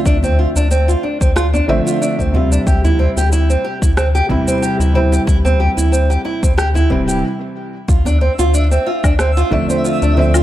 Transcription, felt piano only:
X:1
M:4/4
L:1/8
Q:"Swing 16ths" 1/4=92
K:Dm
V:1 name="Felt piano"
[D,F,A,Ce]4- [D,F,A,Ce] [D,F,A,Ce]2 [C,G,Ce]- | [C,G,Ce]4- [C,G,Ce] [C,E,G,CE]2 [C,E,G,CE]- | [C,E,G,CE]4- [C,E,G,CE] [C,E,G,CE] z2 | z4 z [D,F,A,Ce]2 [D,F,A,Ce] |]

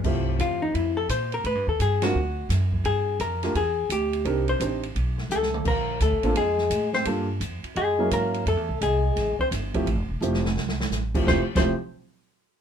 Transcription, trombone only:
X:1
M:4/4
L:1/16
Q:"Swing" 1/4=171
K:F
V:1 name="Trombone"
z16 | z16 | z16 | z12 A,4 |
B,4 A,4 _A,6 C2 | z8 _A,4 B,4 | A,4 _A,6 C2 z4 | z16 |
C z2 C2 z8 z3 |]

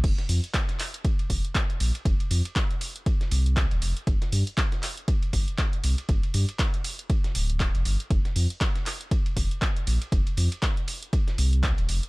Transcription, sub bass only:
X:1
M:4/4
L:1/16
Q:"Swing 16ths" 1/4=119
K:Gphr
V:1 name="Sub bass" clef=bass
F,,, z F,, z6 z F,,, z3 B,,, z | F,,, z F,, z6 z C,,3 E,,, F,,, z | G,,, z G,, z6 z G,,, z3 C,, z | G,,, z G,, z6 z D,,,3 F,,, G,,, z |
F,,, z F,, z6 z F,,, z3 B,,, z | F,,, z F,, z6 z C,,3 E,,, F,,, z |]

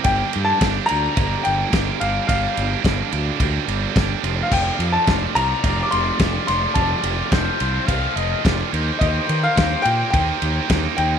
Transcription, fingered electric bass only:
X:1
M:4/4
L:1/8
Q:1/4=107
K:Gm
V:1 name="Fingered electric bass" clef=bass
G,,, G,, G,,, D,, G,,, G,,, G,,, G,,, | G,,, G,,, G,,, D,, D,, G,,, G,,, F,,, | F,,, F,, F,,, C,, F,,, F,,, F,,, F,,, | F,,, F,,, F,,, C,, C,, F,,, F,,, E,, |
E,, E, E,, B,, E,, E,, E,, E,, |]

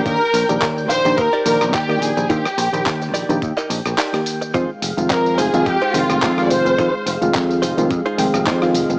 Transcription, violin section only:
X:1
M:4/4
L:1/16
Q:"Swing 16ths" 1/4=107
K:Fdor
V:1 name="Violin section"
B4 z2 c2 B2 B2 G2 A2 | G6 z8 z2 | z4 B2 A2 G2 F3- F/2 d/2 c2- | c2 z12 z2 |]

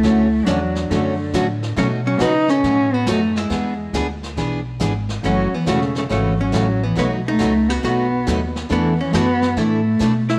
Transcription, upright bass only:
X:1
M:4/4
L:1/8
Q:"Swing" 1/4=138
K:Bdor
V:1 name="Upright bass" clef=bass
D,,2 E,,2 F,,2 A,,2 | B,,2 C,2 A,,2 F,,2 | E,,2 D,,2 B,,,2 G,,,2 | F,,, z E,,,2 G,,,2 A,,,2 |
B,,,2 C,,2 B,,,2 ^D,,2 | E,,2 F,,2 A,,2 B,,2 |]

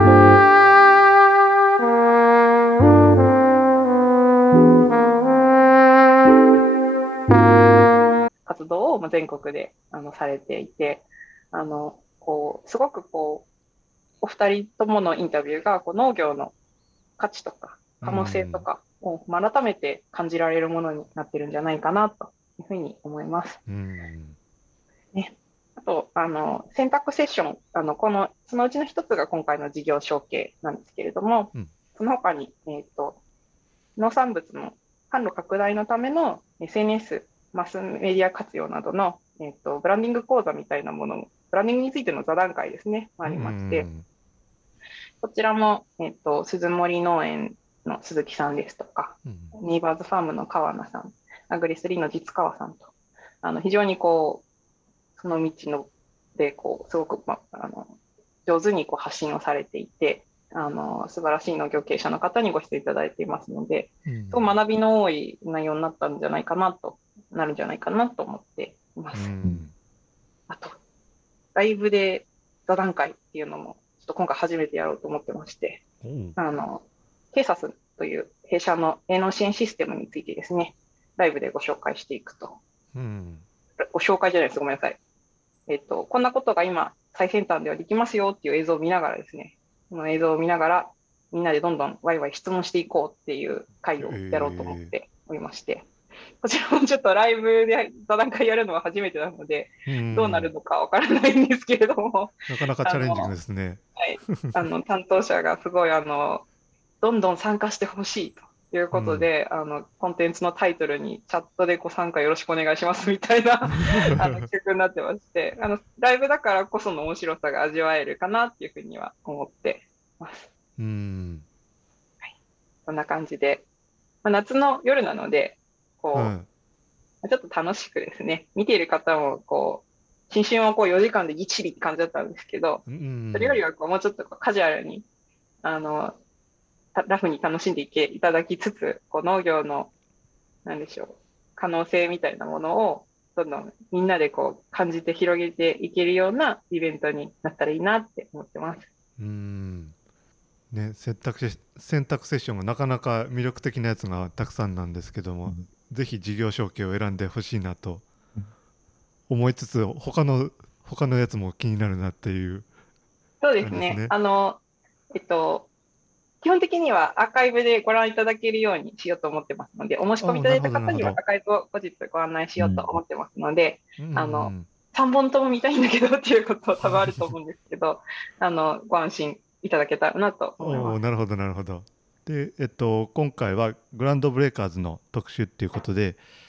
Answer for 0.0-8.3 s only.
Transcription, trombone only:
X:1
M:4/4
L:1/8
Q:"Swing 16ths" 1/4=87
K:Gm
V:1 name="Trombone"
G4- G B,3 | D C2 =B,3 _B, C- | C4 z B,3 |]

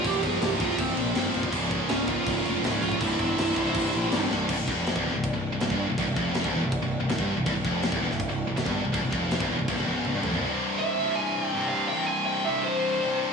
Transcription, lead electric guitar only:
X:1
M:4/4
L:1/8
Q:1/4=162
K:none
V:1 name="Lead electric guitar"
G _A G F C3 z | z2 _D F3 z F | E6- E z | z8 |
z8 | z8 | z8 | z2 e2 _a g2 f |
g _a g e c3 z |]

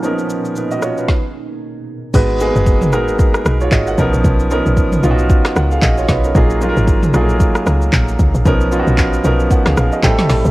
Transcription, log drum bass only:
X:1
M:4/4
L:1/16
Q:"Swing 16ths" 1/4=114
K:Blyd
V:1 name="Log drum bass" clef=bass
z16 | G,,,3 F,,,3 G,,,3 z B,,,2 G,,,2 B,,, A,,, | B,,,3 A,,,3 B,,,3 z C,,2 A,,,2 B,,,2 | A,,,3 G,,,3 A,,,3 z C,,2 A,,,2 C,, A,,, |
B,,,3 A,,,3 B,,,2 z C,, A,,, z =A,,, z A,,, B,,, |]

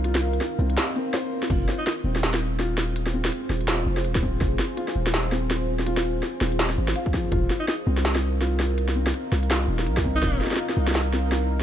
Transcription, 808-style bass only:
X:1
M:4/4
L:1/8
Q:"Swing 16ths" 1/4=165
K:Fm
V:1 name="808-style bass" clef=bass
C,,2 z C,, z4 | F,,, z2 E,,,4- E,,,- | E,,,2 z E,,,2 F,,, E,,,2 | F,,, z2 E,,,4- E,,,- |
E,,,2 z E,,,2 A,,, z2 | E,,, z2 C,,4- C,,- | C,,2 z C,,2 E,,, C,,2 | E,,, z2 C,,4- C,, |]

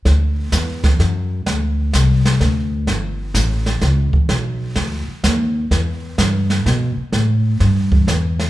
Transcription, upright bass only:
X:1
M:3/4
L:1/8
Q:"Swing" 1/4=127
K:D
V:1 name="Upright bass" clef=bass
D,,2 E,,2 F,,2 | D,,2 =C,,2 D,,2 | G,,,2 A,,,2 C,, z | B,,,2 D,, z _E,,2 |
E,,2 G,,2 B,, z | A,,2 G,,2 E,,2 |]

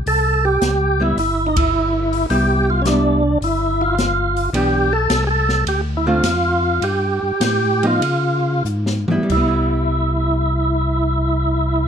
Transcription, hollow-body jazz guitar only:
X:1
M:4/4
L:1/8
Q:"Swing" 1/4=106
K:C
V:1 name="Hollow-body jazz guitar"
z3 [G,B,E] z4 | [G,B,E]2 [G,B,E] z4 z | [E,B,DG] z4 [D,A,CF] z2 | z3 [F,B,_E] z3 [G,_C=E] |
[G,B,E]8 |]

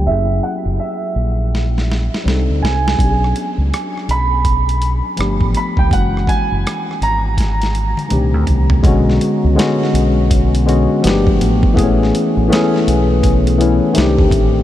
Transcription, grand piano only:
X:1
M:4/4
L:1/16
Q:"Swing 16ths" 1/4=82
K:Bdor
V:1 name="Grand piano"
e2 f2 e8 z2 g2- | g6 b8 b =g | f2 g4 ^a8 z2 | z16 |
z16 |]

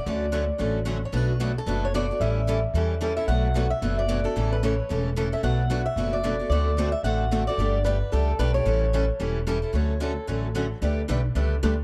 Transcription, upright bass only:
X:1
M:4/4
L:1/8
Q:"Swing" 1/4=223
K:D
V:1 name="Upright bass" clef=bass
D,,4 A,,,4 | B,,,4 F,,,4 | A,,,4 E,,4 | B,,,4 F,,,4 |
A,,,4 E,,,4 | B,,,4 F,,,4 | D,,4 A,,,4 | G,,,4 C,,2 B,,,2 |
A,,,4 E,,,4 | D,,4 A,,,4 | D,,2 B,,,2 C,,2 D,,2 |]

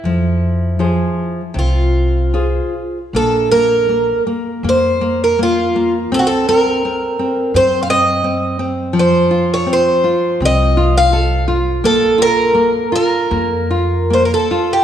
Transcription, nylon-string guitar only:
X:1
M:4/4
L:1/8
Q:1/4=81
K:Fm
V:1 name="Nylon-string guitar"
F,2 [F,Ac]2 C,2 [FAc]2 | [K:Fphr] B, B, B, B, B, B, B, B, | C C C C C C C C | F, F C F C F =A F |
B, F B, F B, F B, F |]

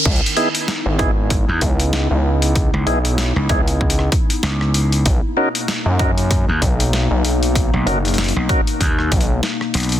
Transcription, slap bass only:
X:1
M:4/4
L:1/16
Q:"Swing 16ths" 1/4=96
K:C#dor
V:1 name="Slap bass" clef=bass
z8 z E,, z6 | z C,, z3 C,, z6 C,,4 | z8 z D,, z6 | z B,,, z3 B,,, z2 D,,2 z4 B,,,2 |]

